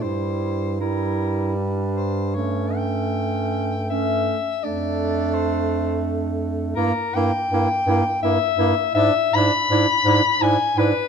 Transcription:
0.02 bass clarinet G2, tenor saxophone G3, clarinet E4, soprano saxophone C5
0.80 tenor saxophone G3, clarinet E4, soprano saxophone A#4
1.56 clarinet D4
1.94 soprano saxophone C5
2.34 tenor saxophone A3, clarinet C#4, soprano saxophone C#5
2.76 soprano saxophone G5
3.90 tenor saxophone A3, clarinet C#4, soprano saxophone E5
4.63 bass clarinet F2, tenor saxophone A3, clarinet D4, soprano saxophone D5
5.34 soprano saxophone C5
6.76 bass clarinet G2, tenor saxophone A#3, clarinet E4, soprano saxophone A#4
7.15 bass clarinet G2, tenor saxophone A#3, clarinet E4, soprano saxophone G5
7.51 bass clarinet G2, tenor saxophone A#3, clarinet E4
7.87 bass clarinet G2, tenor saxophone A#3, clarinet E4
8.22 bass clarinet G2, tenor saxophone A#3, clarinet E4, soprano saxophone E5
8.58 bass clarinet G2, tenor saxophone A#3, clarinet E4
8.95 bass clarinet G#2, tenor saxophone D4, clarinet E4, soprano saxophone E5
9.34 bass clarinet G#2, tenor saxophone D4, clarinet E4, soprano saxophone B5
9.70 bass clarinet G#2, tenor saxophone D4, clarinet E4
10.05 bass clarinet G#2, tenor saxophone D4, clarinet E4
10.41 bass clarinet G#2, tenor saxophone D4, clarinet E4, soprano saxophone G#5
10.76 bass clarinet G#2, tenor saxophone D4, clarinet E4, soprano saxophone B4

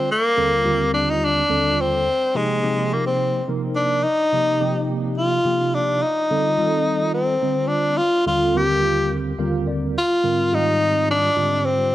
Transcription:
0.11 tenor saxophone A#3
0.37 tine electric piano D#2 D3 G3 C4 F4 A4
0.65 tine electric piano D#2 D3 G3 C4 F4 G4
0.94 tenor saxophone D4
1.10 tenor saxophone D#4
1.25 tenor saxophone D4
1.49 tine electric piano D#2 D3 G3 C4 F4 A4
1.81 tenor saxophone C4
2.34 tine electric piano C3 F3 A#3 D#4 G4, tenor saxophone G#3
2.63 tine electric piano C3 F3 A#3 D#4 G4
2.93 tenor saxophone A#3
3.06 tenor saxophone C4
3.48 tine electric piano C3 F3 A#3 D#4 A#4
3.75 tenor saxophone D4
4.03 tenor saxophone D#4
4.33 tine electric piano C3 F3 A#3 D#4 G4
4.60 tine electric piano C3 F3 A#3 D#4 G4
5.17 tenor saxophone F4
5.45 tine electric piano C3 F3 A#3 D#4 G4
5.74 tenor saxophone D4
6.02 tenor saxophone D#4
6.30 tine electric piano D3 G3 C4 F4 A4
6.58 tine electric piano D#3 G3 C4 F4 A4
7.14 tenor saxophone C4
7.42 tine electric piano D3 G3 C4 F4 C5
7.68 tenor saxophone D4
7.97 tenor saxophone F4
8.26 tine electric piano D#2 D3 G3 C4 F4 A4, tenor saxophone F4
8.54 tine electric piano D#2 D3 G3 C4 F4 A#4, tenor saxophone G4
9.38 tine electric piano D#2 D3 G3 C4 F4 A#4 F5
9.67 tine electric piano D5
9.98 tenor saxophone F4
10.23 tine electric piano G#2 D3 G3 C4 F4 A#4
10.52 tine electric piano G#2 D#3 G3 C4 F4 G4, tenor saxophone D#4
11.11 tenor saxophone D4
11.36 tine electric piano G#2 D3 G3 C4 F4 G4
11.65 tenor saxophone C4

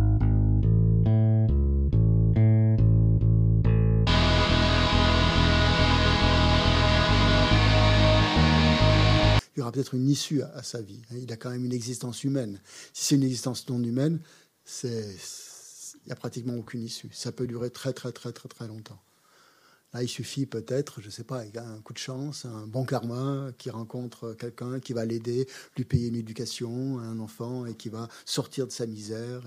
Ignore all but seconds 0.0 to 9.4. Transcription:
Already playing: fingered electric bass G#1
0.20 fingered electric bass G#1
0.63 fingered electric bass A1
1.06 fingered electric bass A2
1.49 fingered electric bass C#2
1.93 fingered electric bass A1
2.36 fingered electric bass A2
2.78 fingered electric bass A1
3.21 fingered electric bass A1
3.64 fingered electric bass A1
4.07 fingered electric bass E1, distorted electric guitar E3 G#3
4.13 distorted electric guitar E3 G#3
4.22 distorted electric guitar E3 G#3
4.30 distorted electric guitar E3 G#3
4.38 distorted electric guitar E3 G#3
4.45 distorted electric guitar E3 G#3
4.49 fingered electric bass E1, distorted electric guitar E3
4.54 distorted electric guitar G#3
4.61 distorted electric guitar E3 G#3
4.68 distorted electric guitar E3 G#3
4.75 distorted electric guitar E3 G#3
4.84 distorted electric guitar E3 G#3
4.91 fingered electric bass E1, distorted electric guitar E3 G#3
4.99 distorted electric guitar E3 G#3
5.06 distorted electric guitar E3 G#3
5.14 distorted electric guitar E3 G#3
5.22 distorted electric guitar E3 G#3
5.29 distorted electric guitar E3 G#3
5.35 fingered electric bass E1, distorted electric guitar E3 G#3
5.44 distorted electric guitar E3 G#3
5.52 distorted electric guitar E3 G#3
5.60 distorted electric guitar E3 G#3
5.67 distorted electric guitar E3 G#3
5.74 distorted electric guitar E3 G#3
5.79 fingered electric bass E1, distorted electric guitar E3
5.83 distorted electric guitar G#3
5.89 distorted electric guitar E3 G#3
5.98 distorted electric guitar E3 G#3
6.05 distorted electric guitar E3 G#3
6.13 distorted electric guitar E3 G#3
6.21 fingered electric bass E1, distorted electric guitar E3 G#3
6.28 distorted electric guitar E3 G#3
6.36 distorted electric guitar E3 G#3
6.43 distorted electric guitar E3 G#3
6.51 distorted electric guitar E3 G#3
6.58 distorted electric guitar E3 G#3
6.65 fingered electric bass E1, distorted electric guitar E3 G#3
6.74 distorted electric guitar E3 G#3
6.82 distorted electric guitar E3 G#3
6.89 distorted electric guitar E3 G#3
6.96 distorted electric guitar E3 G#3
7.04 distorted electric guitar E3 G#3
7.09 fingered electric bass G1, distorted electric guitar E3 G#3
7.20 distorted electric guitar E3 G#3
7.28 distorted electric guitar E3 G#3
7.35 distorted electric guitar E3 G#3
7.42 distorted electric guitar E3 G#3
7.51 fingered electric bass G#1, distorted electric guitar G#2 D#3
7.59 distorted electric guitar G#2 D#3
7.66 distorted electric guitar G#2 D#3
7.74 distorted electric guitar G#2 D#3
7.80 distorted electric guitar G#2 D#3
7.89 distorted electric guitar G#2 D#3
7.97 distorted electric guitar G#2 D#3
8.03 distorted electric guitar G#2 D#3
8.12 distorted electric guitar G#2 D#3
8.19 distorted electric guitar G#2 D#3
8.26 distorted electric guitar G#2 D#3
8.35 fingered electric bass D#2, distorted electric guitar G#2 D#3
8.42 distorted electric guitar G#2 D#3
8.49 distorted electric guitar G#2 D#3
8.58 distorted electric guitar G#2 D#3
8.66 distorted electric guitar G#2 D#3
8.72 distorted electric guitar G#2 D#3
8.80 fingered electric bass G#1, distorted electric guitar G#2 D#3
8.87 distorted electric guitar G#2 D#3
8.95 distorted electric guitar G#2 D#3
9.03 distorted electric guitar G#2 D#3
9.11 distorted electric guitar G#2 D#3
9.18 distorted electric guitar G#2 D#3
9.23 fingered electric bass G#1, distorted electric guitar G#2 D#3
9.33 distorted electric guitar G#2 D#3

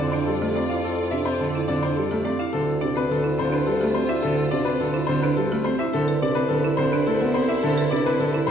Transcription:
Already playing: bassoon F2, string section F4 D5, grand piano D5
0.00 grand piano D3, marimba C4
0.12 marimba D4, grand piano C5
0.27 grand piano G3 A4
0.41 grand piano A3, marimba G4
0.55 marimba C4, grand piano D5
0.69 marimba E4, grand piano F5
0.84 grand piano A4
1.11 grand piano C3 E5, marimba D4
1.25 marimba C4, grand piano C5
1.40 grand piano D3 A4
1.55 marimba E4
1.68 grand piano D3 D5, marimba C4
1.82 marimba D4, grand piano C5
1.96 grand piano G3 A4
2.11 grand piano A3, marimba G4
2.25 marimba C4, grand piano D5
2.39 marimba E4, grand piano F5
2.53 bassoon D2, grand piano D3 A4, string section F4 C5
2.81 grand piano C3 D5, marimba D4
2.96 marimba C4, grand piano B4
3.11 grand piano D3 A4
3.24 marimba E4
3.38 grand piano D3 C5, marimba C4
3.52 marimba D4, grand piano B4
3.66 grand piano G3 A4
3.81 grand piano A3, marimba G4
3.94 marimba C4, grand piano C5
4.09 marimba E4, grand piano E5
4.22 grand piano D3 A4
4.51 grand piano C3 D5, marimba D4
4.65 marimba C4, grand piano B4
4.80 grand piano D3 A4
4.94 marimba E4
5.07 grand piano D3 C5, marimba C4
5.22 marimba D4, grand piano B4
5.37 grand piano G3 A4
5.51 grand piano A3, marimba G4
5.64 marimba C4, grand piano C5
5.79 marimba E4, grand piano E5
5.93 bassoon C2, grand piano D3 A4, string section E4 C5
6.08 marimba B4
6.22 grand piano C3 D5, marimba D4
6.35 marimba C4, grand piano B4
6.49 grand piano D3 A4
6.64 marimba E4
6.77 grand piano D3 C5, marimba C4
6.92 marimba D4, grand piano B4
7.06 grand piano A3 A4
7.21 grand piano B3, marimba A4
7.34 marimba C4, grand piano C5
7.48 marimba E4, grand piano E5
7.63 grand piano D3 A4
7.78 marimba B4
7.91 grand piano C3 D5, marimba D4
8.06 marimba C4, grand piano B4
8.19 grand piano D3 A4
8.34 marimba E4
8.47 grand piano C5

